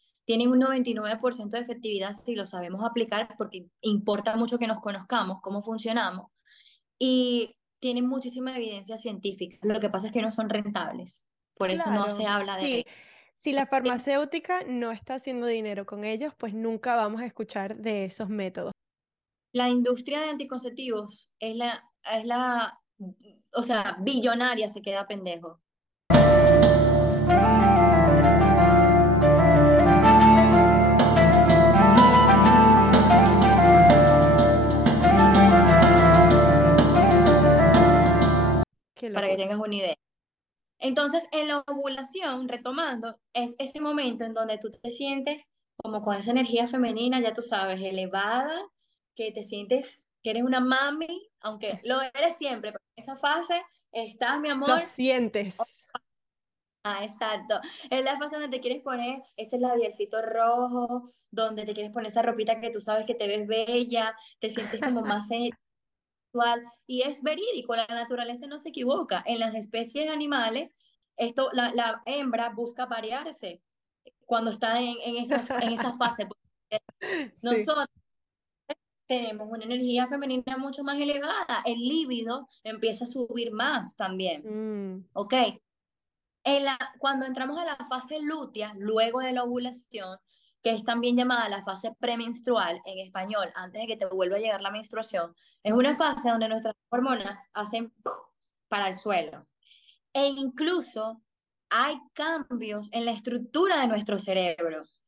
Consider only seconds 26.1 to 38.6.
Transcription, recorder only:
X:1
M:6/8
L:1/16
Q:3/8=124
K:Ddor
V:1 name="Recorder"
d8 z4 | z2 f g a2 g2 f2 e2 | d2 f2 g2 f6 | z2 d2 e2 d3 f g2 |
a2 a2 e2 f6 | z2 e2 f2 e3 g a2 | b2 b2 g2 a6 | z2 f g z2 g2 f4 |
d8 z4 | z2 f g a2 g2 f2 e2 | f2 e2 f2 d6 | z2 f g f2 d2 d2 e2 |
f6 z6 |]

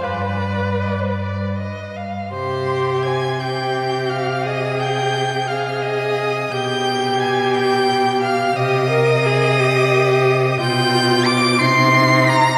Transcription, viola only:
X:1
M:6/8
L:1/16
Q:3/8=58
K:Cm
V:1 name="Viola"
=B8- B z3 | G6 G6 | A6 A6 | G12 |
G2 B2 A2 G6 | F6 E6 |]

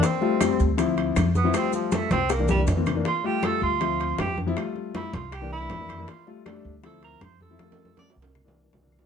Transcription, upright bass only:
X:1
M:4/4
L:1/8
Q:1/4=159
K:F
V:1 name="Upright bass" clef=bass
z3 D,,3 F,,2 | z3 C,,3 F,,2 | z3 D,,3 F,,2 | z3 C,,3 F,,2 |
z3 D,,3 F,,2 | z3 C,,3 C,,2 |]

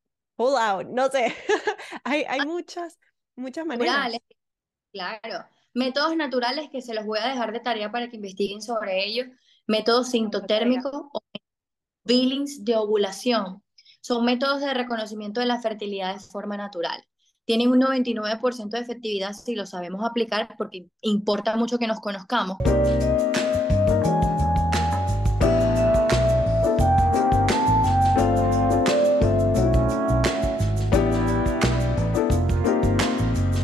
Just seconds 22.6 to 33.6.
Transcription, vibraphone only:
X:1
M:4/4
L:1/8
Q:"Swing 16ths" 1/4=87
K:Em
V:1 name="Vibraphone"
d _e2 e ^g3 z | [K:Am] e e3 g2 a g | f2 d e4 z | z8 |]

